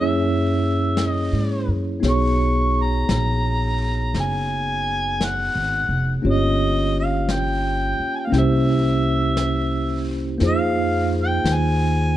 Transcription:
0.00 1.28 F#2 medium
0.00 2.02 A#3 soft
0.00 2.02 C#4 soft
0.00 2.02 E4 soft
0.00 2.02 G#4 soft
0.00 2.03 C#5 soft
0.00 1.08 E5 medium
0.97 brush sweep soft
0.97 snare soft
0.97 hi-hat pedal soft
1.08 1.69 D#5 medium
1.33 1.65 G#2 soft
1.68 2.01 F#2 soft
2.00 3.05 B1 medium
2.00 6.23 B3 soft
2.00 6.24 D#4 soft
2.00 6.24 F#4 soft
2.00 brush sweep soft
2.00 snare soft
2.04 6.25 G#4 soft
2.04 6.25 C#5 soft
2.09 2.84 C#6 medium
2.83 4.18 A#5 medium
3.09 4.11 A#1 medium
3.09 brush sweep soft
3.09 snare soft
3.09 hi-hat pedal soft
4.14 5.51 F#1 medium
4.14 brush sweep soft
4.14 snare soft
4.20 5.27 G#5 medium
5.21 brush sweep soft
5.21 snare soft
5.21 hi-hat pedal soft
5.25 6.11 F#5 medium
5.55 5.88 G#1 soft
5.89 6.22 F1 medium
6.22 7.96 G1 medium
6.22 8.26 A#3 soft
6.22 8.29 C#4 soft
6.22 8.32 F4 soft
6.22 8.33 G4 soft
6.22 brush sweep soft
6.26 8.34 C#5 soft
6.26 6.95 D#5 medium
6.99 7.33 F5 medium
7.29 8.17 G5 medium
7.29 brush sweep soft
7.29 snare soft
7.29 hi-hat pedal soft
8.00 muted upright bass stroke soft
8.16 8.27 G5 medium
8.16 8.21 G#5 medium
8.26 10.37 A#3 soft
8.26 8.34 F5 medium
8.30 10.36 C2 medium
8.30 10.39 C#4 soft
8.30 10.41 E4 soft
8.30 8.36 G5 medium
8.30 brush sweep soft
8.30 snare soft
8.36 10.42 G4 soft
8.36 10.42 C5 medium
8.36 10.07 E5 medium
9.37 brush sweep soft
9.37 snare soft
9.37 hi-hat pedal soft
10.38 11.41 F2 medium
10.38 12.16 A#3 soft
10.38 12.16 D#4 soft
10.38 12.16 F4 soft
10.38 brush sweep soft
10.38 snare soft
10.43 12.16 G#4 soft
10.43 12.16 C5 medium
10.47 11.12 F5 medium
11.23 11.55 G5 medium
11.44 12.16 D#2 medium
11.44 brush sweep soft
11.44 snare soft
11.44 hi-hat pedal soft
11.54 12.16 G#5 medium

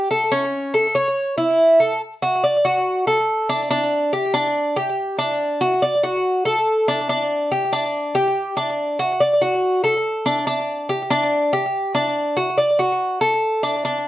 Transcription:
0.11 0.31 A4 medium
0.32 0.73 C#4 medium
0.74 0.95 A4 medium
0.95 1.36 C#5 medium
1.38 1.79 E4 medium
1.80 2.01 A4 medium
2.22 2.43 F#4 medium
2.44 2.64 D5 medium
2.65 3.06 F#4 medium
3.07 3.48 A4 medium
3.49 3.69 D4 medium
3.71 4.12 D4 medium
4.13 4.33 G4 medium
4.34 4.75 D4 medium
4.76 5.17 G4 medium
5.19 5.60 D4 medium
5.61 5.81 F#4 medium
5.82 6.03 D5 medium
6.03 6.44 F#4 medium
6.45 6.86 A4 medium
6.88 7.08 D4 medium
7.09 7.50 D4 medium
7.52 7.72 G4 medium
7.73 8.13 D4 medium
8.15 8.56 G4 medium
8.57 8.98 D4 medium
8.99 9.20 F#4 medium
9.20 9.41 D5 medium
9.42 9.82 F#4 medium
9.84 10.24 A4 medium
10.26 10.46 D4 medium
10.47 10.88 D4 medium
10.89 11.10 G4 medium
11.11 11.51 D4 loud
11.53 11.93 G4 medium
11.95 12.35 D4 medium
12.37 12.57 F#4 medium
12.58 12.78 D5 medium
12.79 13.20 F#4 medium
13.21 13.62 A4 medium
13.63 13.83 D4 medium
13.85 14.08 D4 medium

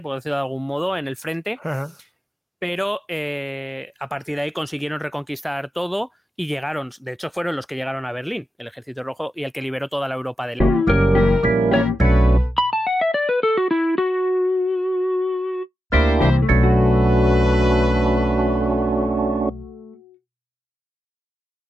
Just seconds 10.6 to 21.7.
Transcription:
10.60 10.78 E3 medium
10.60 10.77 A#3 medium
10.60 10.77 C#4 medium
10.60 10.78 F#4 medium
10.60 10.77 G4 medium
10.78 10.90 E4 medium
10.87 11.33 F#1 medium
10.87 11.24 G3 medium
10.87 11.24 A#3 medium
10.87 11.25 C#4 medium
10.87 11.25 G4 medium
10.87 11.69 A#4 medium
11.14 11.34 E3 medium
11.14 11.33 A#3 medium
11.14 11.33 C#4 medium
11.14 11.43 E4 medium
11.14 11.33 G4 medium
11.14 11.44 G4 medium
11.14 11.44 A#4 medium
11.43 11.89 A#1 medium
11.43 11.80 G3 medium
11.43 11.81 A#3 medium
11.43 11.81 C#4 medium
11.43 11.81 E4 medium
11.71 11.90 E3 medium
11.71 11.90 A#3 medium
11.71 11.89 C#4 medium
11.71 11.86 E4 medium
11.71 11.89 G4 medium
11.71 11.87 G4 medium
11.71 11.87 A#4 medium
11.71 11.81 C#5 medium
12.00 12.37 B1 loud
12.00 12.37 A3 medium
12.00 12.45 B3 medium
12.00 12.37 C#4 medium
12.00 12.37 D4 medium
12.00 12.37 F#4 medium
12.00 12.45 A4 medium
12.00 12.46 B4 medium
12.58 12.71 B5 loud
12.73 12.85 A5 medium
12.87 13.00 F#5 medium
13.01 13.13 E5 medium
13.14 13.27 D5 loud
13.29 13.41 B4 medium
13.43 13.56 A4 medium
13.57 13.69 F#4 medium
13.71 13.97 E4 medium
13.98 15.62 F#4 loud
15.92 16.18 D2 medium
15.92 16.29 A#3 medium
15.92 16.29 D4 medium
15.92 16.15 E4 medium
15.92 16.30 E4 medium
15.92 16.30 G4 medium
15.92 16.15 A#4 medium
15.92 16.16 C5 medium
16.20 16.46 C2 medium
16.20 16.39 E3 medium
16.20 16.39 A#3 medium
16.20 16.38 C4 medium
16.20 16.35 E4 medium
16.20 16.38 G4 medium
16.20 16.35 A#4 medium
16.20 16.36 C5 medium
16.42 19.92 A3 medium
16.48 19.60 B1 medium
16.48 19.49 A3 medium
16.48 19.49 C#4 medium
16.48 19.49 D4 medium
16.48 19.49 F#4 medium
16.48 19.49 A4 medium
16.48 19.49 B4 loud
16.63 20.13 F#4 medium

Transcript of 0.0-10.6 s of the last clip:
por decirlo de algún modo, en el frente pero eh, a partir de ahí consiguieron reconquistar todo y llegaron, de hecho fueron los que llegaron a Berlín, el ejército rojo, y el que liberó toda la Europa del